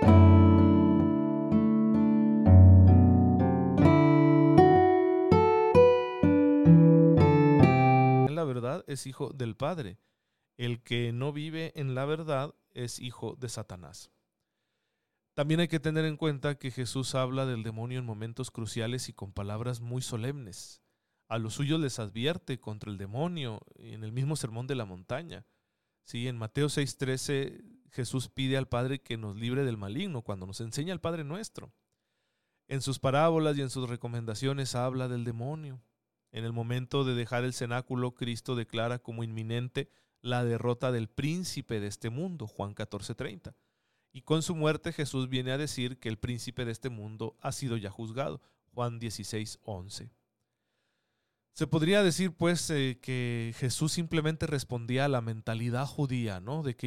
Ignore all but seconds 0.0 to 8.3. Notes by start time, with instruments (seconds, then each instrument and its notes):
0.02 steel-string acoustic guitar F#2 D3 D4
0.06 steel-string acoustic guitar A3 D4 E4
0.58 steel-string acoustic guitar D4
0.99 muted steel-string acoustic guitar stroke
1.52 steel-string acoustic guitar A3
1.94 steel-string acoustic guitar D4
2.46 steel-string acoustic guitar F#2
2.87 steel-string acoustic guitar B2
3.39 steel-string acoustic guitar C3
3.78 steel-string acoustic guitar D3 D4
3.85 steel-string acoustic guitar E4
4.58 steel-string acoustic guitar F#4
4.75 muted steel-string acoustic guitar stroke
5.32 steel-string acoustic guitar A4
5.75 steel-string acoustic guitar B4
6.23 steel-string acoustic guitar D4
6.65 steel-string acoustic guitar E3
7.17 steel-string acoustic guitar D3 A4
7.59 steel-string acoustic guitar C3 G4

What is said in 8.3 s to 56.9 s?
en la verdad es hijo del Padre. El que no vive en la verdad es hijo de Satanás. También hay que tener en cuenta que Jesús habla del demonio en momentos cruciales y con palabras muy solemnes. A los suyos les advierte contra el demonio en el mismo sermón de la montaña. Sí, en Mateo 6:13 Jesús pide al Padre que nos libre del maligno cuando nos enseña el Padre nuestro. En sus parábolas y en sus recomendaciones habla del demonio. En el momento de dejar el cenáculo, Cristo declara como inminente la derrota del príncipe de este mundo, Juan 14:30. Y con su muerte Jesús viene a decir que el príncipe de este mundo ha sido ya juzgado. Juan 16, 11. Se podría decir pues eh, que Jesús simplemente respondía a la mentalidad judía, ¿no? De que